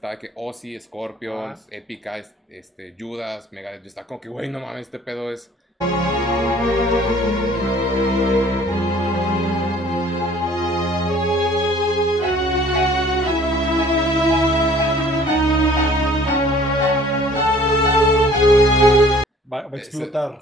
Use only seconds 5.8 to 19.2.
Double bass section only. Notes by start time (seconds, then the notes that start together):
Already playing: C#2
6.60 A#1
7.58 C2
8.69 F2
12.23 C#2
13.26 C#2
14.29 C#2
15.28 C#2
16.28 C#2
17.36 C#2
18.34 C2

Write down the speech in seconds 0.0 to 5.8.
Estaba que Ozzy, Scorpions, Epica, es- este, Judas, Megadeth. Yo estaba como que, güey, no mames, este pedo es...